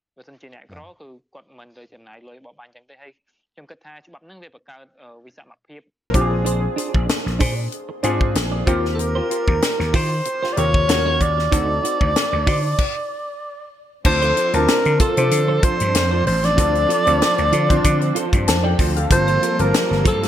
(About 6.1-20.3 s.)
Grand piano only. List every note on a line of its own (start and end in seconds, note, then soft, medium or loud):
6.14 7.16 C4 medium
6.14 7.16 D4 medium
6.14 7.16 F4 medium
6.14 6.21 G4 medium
6.21 7.19 G#4 medium
8.03 8.62 C4 medium
8.03 8.63 D4 medium
8.03 8.63 F4 medium
8.03 8.63 G#4 medium
8.66 9.69 C4 medium
8.66 9.69 F4 medium
8.66 9.69 G4 medium
8.66 9.69 A#4 loud
10.56 10.88 C3 medium
10.56 10.87 F4 medium
10.56 10.89 G4 medium
10.56 10.87 A#4 medium
10.88 11.40 C#4 medium
10.88 11.40 F4 medium
10.88 11.40 F#4 medium
10.88 11.41 A#4 medium
11.51 12.31 C4 medium
11.51 12.31 D#4 medium
11.51 12.31 F#4 medium
11.51 12.32 A4 medium
14.05 14.34 C4 medium
14.05 14.34 D4 medium
14.05 14.35 F4 medium
14.05 14.35 A4 medium
14.53 14.92 C4 medium
14.53 14.92 D4 medium
14.53 14.92 F4 medium
14.53 14.93 A5 medium
15.17 15.94 C4 medium
15.17 15.94 D4 medium
15.17 15.94 F4 medium
15.17 15.94 C5 medium
16.57 16.87 C4 medium
16.57 16.87 D4 medium
16.57 16.87 F4 medium
16.57 16.88 A4 medium
17.06 17.44 C4 medium
17.06 17.45 D4 medium
17.06 17.45 F4 medium
17.06 17.45 A4 medium
17.69 18.46 C4 medium
17.69 18.46 D4 medium
17.69 18.46 F4 medium
17.69 18.47 C5 loud
18.47 18.64 C5 medium
18.47 18.64 A5 medium
18.64 18.94 G5 medium
18.96 19.10 A4 medium
18.96 19.26 F5 medium
19.11 19.40 A#3 medium
19.11 19.40 C4 medium
19.11 19.40 F4 medium
19.11 19.41 A4 medium
19.59 19.97 A#3 medium
19.59 19.98 C4 medium
19.59 19.98 F4 medium
19.59 19.98 A5 medium
20.22 20.27 A3 medium
20.22 20.27 C4 medium
20.22 20.27 F4 medium
20.22 20.27 A4 medium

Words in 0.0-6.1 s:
បើមិនជាអ្នកក្រគឺគាត់មិនទៅចំណាយលុយបបបាញ់ចឹងទេហើយខ្ញុំគិតថាច្បាប់ហ្នឹងវាបង្កើតវិសមភាព